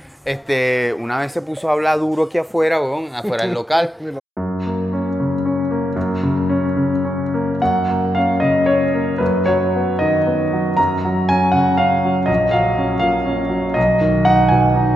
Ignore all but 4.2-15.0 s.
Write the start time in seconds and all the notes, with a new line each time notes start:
4.37 F#2
4.66 A#3
4.93 C#4
5.20 C#3
5.45 C#4
5.71 A#3
5.96 F#2
6.23 C#3
6.49 C#4
6.77 C#3
7.05 C#4
7.34 A#3
7.62 F#2 F#5
7.90 A#3
8.15 C#4 F5
8.40 C#3 D#5
8.66 C#4 C#5
8.94 A#3
9.18 F#2 B4
9.46 F#3 C#5
9.76 B3
9.99 D#3 D#5
10.27 B3
10.53 F#3
10.77 F#2 A#5
11.05 F#3
11.29 C#4 G#5
11.52 C#3 F#5
11.77 C#4 F5
12.05 F#3
12.26 A#1 D#5
12.51 F#3 F5
12.78 C#4
13.00 A#2 F5
13.26 C#4
13.49 F#3
13.74 B1 D#5
14.01 D#3
14.25 D#4 F#5
14.49 B2 G#5
14.76 D#4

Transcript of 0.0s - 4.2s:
este, una vez se puso a hablar duro aquí afuera, weón, afuera del local, en